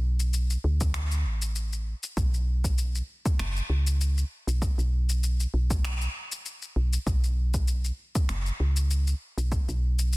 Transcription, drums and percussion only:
0.20 shaker medium
0.34 shaker medium
0.50 shaker soft
0.81 kick loud
0.81 shaker medium
0.94 finger snap medium
0.94 shaker medium
1.11 shaker soft
1.42 shaker medium
1.56 shaker medium
1.73 shaker soft
2.03 shaker medium
2.17 kick loud
2.17 shaker medium
2.34 shaker soft
2.64 kick medium
2.64 shaker medium
2.78 shaker medium
2.95 shaker soft
3.26 kick loud
3.26 shaker medium
3.39 finger snap medium
3.39 shaker medium
3.57 shaker soft
3.87 shaker medium
4.01 shaker medium
4.18 shaker soft
4.48 shaker medium
4.62 kick loud
4.62 shaker medium
4.79 shaker soft
5.09 shaker medium
5.23 shaker medium
5.40 shaker soft
5.70 kick loud
5.70 shaker medium
5.85 finger snap medium
5.85 shaker medium
6.01 shaker soft
6.32 shaker medium
6.46 shaker medium
6.62 shaker soft
6.93 shaker medium
7.07 kick loud
7.07 shaker soft
7.24 shaker soft
7.54 kick medium
7.54 shaker medium
7.68 shaker medium
7.84 shaker soft
8.15 kick loud
8.15 shaker medium
8.29 finger snap medium
8.29 shaker medium
8.46 shaker soft
8.77 shaker medium
8.91 shaker medium
9.07 shaker soft
9.38 shaker medium
9.52 kick loud
9.52 shaker medium
9.69 shaker soft
9.99 shaker medium
10.13 shaker medium

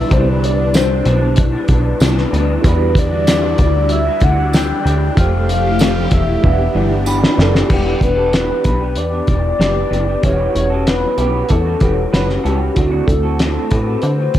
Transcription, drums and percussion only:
0.11 kick loud
0.11 closed hi-hat medium
0.44 closed hi-hat medium
0.74 snare loud
0.74 closed hi-hat medium
0.74 tambourine medium
1.05 closed hi-hat medium
1.36 kick medium
1.36 closed hi-hat medium
1.68 kick medium
1.68 closed hi-hat medium
2.00 snare loud
2.00 closed hi-hat loud
2.00 tambourine medium
2.18 snare soft
2.34 closed hi-hat medium
2.64 kick loud
2.64 closed hi-hat medium
2.95 kick medium
2.95 closed hi-hat medium
3.27 snare loud
3.27 closed hi-hat loud
3.27 tambourine medium
3.58 kick medium
3.58 closed hi-hat medium
3.89 closed hi-hat medium
4.20 kick medium
4.20 closed hi-hat medium
4.53 snare loud
4.53 closed hi-hat medium
4.53 tambourine medium
4.87 closed hi-hat medium
5.17 kick loud
5.17 closed hi-hat medium
5.49 closed hi-hat medium
5.79 snare loud
5.79 closed hi-hat loud
5.79 tambourine medium
6.11 kick medium
6.11 closed hi-hat medium
6.44 kick medium
7.06 tambourine medium
7.24 snare medium
7.39 snare loud
7.55 snare medium
7.70 kick loud
7.70 crash medium
8.01 kick medium
8.01 closed hi-hat medium
8.33 snare loud
8.33 closed hi-hat medium
8.64 kick medium
8.64 closed hi-hat medium
8.96 closed hi-hat medium
9.27 kick medium
9.27 closed hi-hat medium
9.61 snare loud
9.61 closed hi-hat medium
9.93 closed hi-hat medium
10.23 kick medium
10.23 closed hi-hat medium
10.56 closed hi-hat medium
10.87 snare loud
10.87 closed hi-hat loud
11.18 closed hi-hat medium
11.49 kick medium
11.49 closed hi-hat medium
11.80 kick medium
11.80 closed hi-hat medium
12.14 snare loud
12.14 closed hi-hat medium
12.30 snare soft
12.46 closed hi-hat medium
12.76 kick loud
12.76 closed hi-hat medium
13.08 kick medium
13.08 closed hi-hat medium
13.39 snare loud
13.39 closed hi-hat loud
13.71 kick medium
13.71 closed hi-hat medium
14.02 closed hi-hat medium
14.34 kick medium
14.34 closed hi-hat medium

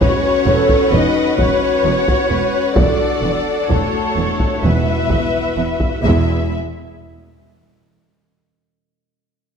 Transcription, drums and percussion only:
0.01 taiko medium
0.69 taiko medium
1.39 taiko medium
2.08 taiko medium
2.76 taiko medium
3.70 taiko medium
4.40 taiko medium
5.10 taiko medium
5.80 taiko medium
6.04 taiko soft

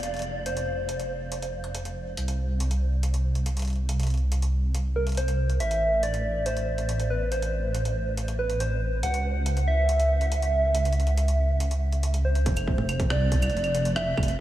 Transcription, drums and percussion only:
0.03 closed hi-hat medium
0.14 closed hi-hat soft
0.17 closed hi-hat soft
0.19 closed hi-hat soft
0.22 closed hi-hat soft
0.46 closed hi-hat medium
0.57 closed hi-hat soft
0.89 closed hi-hat medium
1.00 closed hi-hat soft
1.32 closed hi-hat medium
1.42 closed hi-hat soft
1.64 closed hi-hat soft
1.75 closed hi-hat medium
1.85 closed hi-hat soft
2.17 closed hi-hat medium
2.28 closed hi-hat soft
2.60 closed hi-hat medium
2.71 closed hi-hat soft
3.03 closed hi-hat medium
3.14 closed hi-hat soft
3.35 closed hi-hat soft
3.46 closed hi-hat medium
3.57 closed hi-hat soft
3.59 closed hi-hat soft
3.62 closed hi-hat soft
3.65 closed hi-hat soft
3.67 closed hi-hat soft
3.70 closed hi-hat soft
3.73 closed hi-hat soft
3.76 closed hi-hat soft
3.89 closed hi-hat medium
4.00 closed hi-hat soft
4.03 closed hi-hat soft
4.07 closed hi-hat soft
4.10 closed hi-hat soft
4.14 closed hi-hat soft
4.17 closed hi-hat soft
4.32 closed hi-hat medium
4.42 closed hi-hat soft
4.74 closed hi-hat medium
5.07 closed hi-hat soft
5.09 closed hi-hat soft
5.12 closed hi-hat soft
5.15 closed hi-hat soft
5.17 closed hi-hat medium
5.28 closed hi-hat soft
5.50 closed hi-hat soft
5.60 closed hi-hat medium
5.71 closed hi-hat soft
6.03 closed hi-hat medium
6.14 closed hi-hat soft
6.46 closed hi-hat medium
6.57 closed hi-hat soft
6.78 closed hi-hat soft
6.89 closed hi-hat medium
7.00 closed hi-hat soft
7.32 closed hi-hat medium
7.42 closed hi-hat soft
7.75 closed hi-hat medium
7.85 closed hi-hat soft
8.17 closed hi-hat medium
8.28 closed hi-hat soft
8.50 closed hi-hat soft
8.60 closed hi-hat medium
9.03 closed hi-hat medium
9.14 closed hi-hat soft
9.46 closed hi-hat medium
9.57 closed hi-hat soft
9.89 closed hi-hat medium
10.00 closed hi-hat soft
10.21 closed hi-hat soft
10.32 closed hi-hat medium
10.42 closed hi-hat soft
10.75 closed hi-hat medium
10.85 closed hi-hat soft
10.93 closed hi-hat soft
11.00 closed hi-hat soft
11.07 closed hi-hat soft
11.17 closed hi-hat medium
11.28 closed hi-hat soft
11.60 closed hi-hat medium
11.71 closed hi-hat soft
11.92 closed hi-hat soft
12.03 closed hi-hat medium
12.14 closed hi-hat soft
12.35 closed hi-hat soft
12.46 kick loud
12.46 closed hi-hat medium
12.57 closed hi-hat medium
12.57 claves medium
12.57 shaker medium
12.67 kick loud
12.78 mid tom medium
12.89 closed hi-hat medium
12.89 claves medium
13.00 kick loud
13.00 closed hi-hat medium
13.10 cross-stick loud
13.10 claves medium
13.32 kick medium
13.32 closed hi-hat medium
13.42 closed hi-hat soft
13.42 claves medium
13.42 shaker medium
13.50 closed hi-hat soft
13.57 closed hi-hat soft
13.64 closed hi-hat soft
13.64 claves medium
13.75 closed hi-hat medium
13.85 closed hi-hat medium
13.96 cross-stick loud
13.96 claves medium
14.17 kick loud
14.17 claves medium
14.23 closed hi-hat medium
14.28 closed hi-hat medium

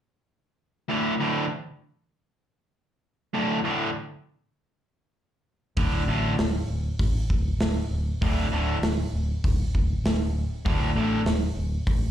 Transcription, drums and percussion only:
5.77 kick loud
5.77 open hi-hat soft
6.39 snare loud
6.39 open hi-hat medium
6.99 kick loud
6.99 open hi-hat medium
7.30 kick medium
7.60 snare loud
7.60 open hi-hat medium
8.22 kick loud
8.22 open hi-hat medium
8.83 snare loud
8.83 open hi-hat medium
9.44 kick loud
9.44 open hi-hat medium
9.75 kick medium
10.05 snare loud
10.05 open hi-hat medium
10.66 kick loud
10.66 open hi-hat soft
11.26 snare loud
11.26 open hi-hat medium
11.87 kick loud
11.87 open hi-hat medium

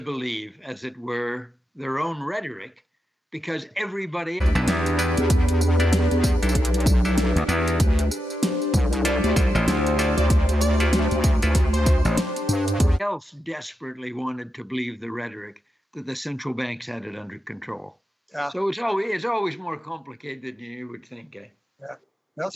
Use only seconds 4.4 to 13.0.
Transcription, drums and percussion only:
4.46 tambourine soft
4.55 tambourine soft
4.68 snare loud
4.68 closed hi-hat medium
4.68 tambourine soft
4.86 closed hi-hat soft
4.86 tambourine soft
4.99 tambourine medium
5.17 closed hi-hat medium
5.17 tambourine soft
5.30 kick loud
5.30 closed hi-hat medium
5.30 tambourine soft
5.49 closed hi-hat medium
5.49 tambourine soft
5.61 cross-stick medium
5.61 tambourine medium
5.80 closed hi-hat soft
5.80 tambourine soft
5.93 snare loud
5.93 closed hi-hat medium
5.93 tambourine soft
6.11 closed hi-hat soft
6.11 tambourine soft
6.24 kick loud
6.24 tambourine medium
6.43 closed hi-hat soft
6.43 tambourine soft
6.49 tambourine soft
6.55 kick medium
6.55 closed hi-hat medium
6.65 closed hi-hat medium
6.74 closed hi-hat medium
6.74 tambourine soft
6.80 closed hi-hat soft
6.86 kick loud
6.86 tambourine medium
7.05 tambourine soft
7.18 snare loud
7.18 closed hi-hat medium
7.18 tambourine soft
7.37 closed hi-hat soft
7.37 tambourine soft
7.49 tambourine medium
7.68 closed hi-hat medium
7.68 tambourine soft
7.80 kick loud
7.80 closed hi-hat medium
7.80 tambourine soft
7.99 cross-stick soft
7.99 closed hi-hat medium
7.99 tambourine soft
8.11 cross-stick soft
8.11 tambourine medium
8.30 tambourine soft
8.43 snare loud
8.43 closed hi-hat medium
8.43 tambourine soft
8.62 tambourine soft
8.74 kick loud
8.74 tambourine medium
8.79 cross-stick soft
8.83 cross-stick soft
8.88 cross-stick soft
8.93 cross-stick soft
8.93 closed hi-hat soft
8.93 tambourine soft
8.96 cross-stick soft
8.99 cross-stick soft
9.02 cross-stick soft
9.02 closed hi-hat medium
9.02 tambourine soft
9.24 closed hi-hat soft
9.24 tambourine soft
9.36 kick loud
9.36 tambourine medium
9.55 tambourine soft
9.68 snare loud
9.68 closed hi-hat medium
9.68 tambourine soft
9.87 closed hi-hat soft
9.87 tambourine soft
9.99 tambourine medium
10.18 closed hi-hat medium
10.18 tambourine soft
10.30 kick loud
10.30 closed hi-hat medium
10.30 tambourine soft
10.49 cross-stick soft
10.49 closed hi-hat medium
10.49 tambourine soft
10.61 cross-stick medium
10.61 tambourine medium
10.80 closed hi-hat soft
10.80 tambourine soft
10.93 snare loud
10.93 closed hi-hat medium
10.93 tambourine soft
11.11 closed hi-hat soft
11.11 tambourine soft
11.24 kick loud
11.24 cross-stick soft
11.24 tambourine medium
11.42 closed hi-hat soft
11.42 tambourine soft
11.55 kick medium
11.55 closed hi-hat medium
11.55 tambourine soft
11.74 closed hi-hat soft
11.74 tambourine soft
11.86 kick loud
11.86 tambourine medium
12.05 tambourine soft
12.18 snare loud
12.18 closed hi-hat medium
12.18 tambourine soft
12.36 closed hi-hat soft
12.36 tambourine soft
12.49 tambourine medium
12.68 closed hi-hat medium
12.68 tambourine soft
12.80 kick loud
12.80 closed hi-hat medium
12.80 tambourine soft

